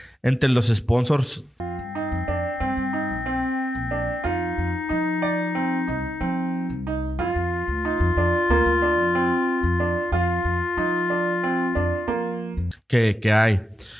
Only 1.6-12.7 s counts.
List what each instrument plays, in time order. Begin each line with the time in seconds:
Already playing: upright bass F2, clarinet C4, grand piano F4
1.79 upright bass G2
1.95 grand piano D#4
2.12 upright bass F2
2.28 upright bass F2, grand piano D4
2.60 upright bass G2, grand piano C4
2.77 upright bass G2
2.93 grand piano D#4
3.10 upright bass A#1
3.26 grand piano C4
3.75 upright bass A#1
3.91 grand piano D4
4.24 upright bass F2, clarinet D#4, grand piano F4
4.58 upright bass F2
4.89 upright bass F3, grand piano D#4
5.22 grand piano D5
5.55 grand piano C4
5.88 upright bass C2, grand piano D#4
6.21 upright bass F3, grand piano C4
6.70 upright bass C2
6.87 grand piano D#4
7.19 upright bass F2, grand piano F4, clarinet F4
7.35 upright bass F2
7.68 upright bass D2
7.85 grand piano D#4
8.00 upright bass F2
8.16 upright bass F2, grand piano D4
8.49 upright bass D2, grand piano A#3
8.66 upright bass D2
8.82 grand piano D4
8.99 upright bass F2
9.15 grand piano C4
9.63 upright bass F2
9.80 grand piano D4
10.12 upright bass F2, grand piano F4, clarinet F4
10.45 upright bass F2
10.77 upright bass F3, grand piano D#4
11.10 grand piano D4
11.43 grand piano C4
11.75 upright bass F2, grand piano D4
12.08 upright bass F3, grand piano A#3
12.57 upright bass F2